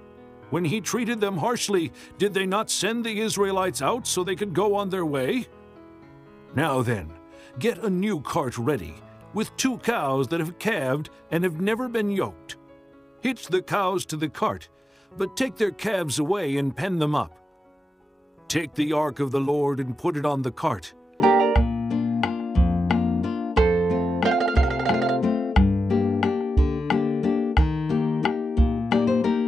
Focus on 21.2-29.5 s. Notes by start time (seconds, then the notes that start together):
21.22 A#3 D4 G4 A#4 D5 G5 A#5
21.40 A#4 D5 A#5
21.56 A#2, bombo rim, bombo low
21.90 A#3 D4 F4
22.23 A#3 D4 F4, bombo rim
22.40 bombo rim
22.55 F2, bombo low
22.90 A#3 D4 F4, bombo rim
23.23 A#3 D4 F4
23.56 F2 A4 C5, bombo rim, bombo low
23.90 A3 C4 F4
24.22 A3 C4 F4 C5 F5, bombo rim
24.31 F5
24.40 F5, bombo rim
24.48 F5
24.55 C3 F5, bombo low
24.63 F5
24.70 F5
24.79 F5
24.85 A3 C4 F5, bombo rim
24.90 F4
24.94 F5
25.02 F5
25.09 F5
25.23 A3 C4 F4
25.56 G2, bombo rim, bombo low
25.90 A#3 D4 G4
26.23 A#3 D4 G4, bombo rim
26.41 bombo rim
26.57 D3, bombo low
26.90 A#3 D4 G4, bombo rim
27.23 A#3 D4 G4
27.57 D#3, bombo rim, bombo low
27.89 A#3 D#4 G4, bombo rim
28.23 A#3 D#4 G4, bombo rim
28.57 A#2, bombo rim, bombo low
28.91 A#3 D#4 G4 D5, bombo rim
29.07 C5
29.24 A#3 D#4 G4 A#4, bombo rim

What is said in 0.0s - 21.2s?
When he treated them harshly, did they not send the Israelites out so they could go on their way? Now then, get a new cart ready, with two cows that have calved and have never been yoked. Hitch the cows to the cart, but take their calves away and pen them up. Take the ark of the Lord and put it on the cart,